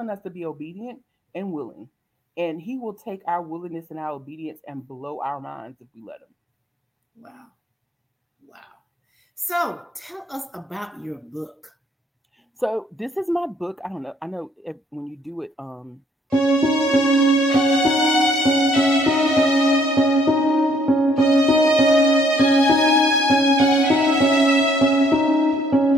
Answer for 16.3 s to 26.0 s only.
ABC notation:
X:1
M:4/4
L:1/8
Q:1/4=99
K:C#m
V:1 name="Violin section"
c4 f4 | e d4 z3 | d4 g4 | f e4 z3 |]
V:2 name="Felt piano"
C D C2 C D2 C | C D C2 C D2 C | C D C2 C D2 C | C D C2 C D2 C |]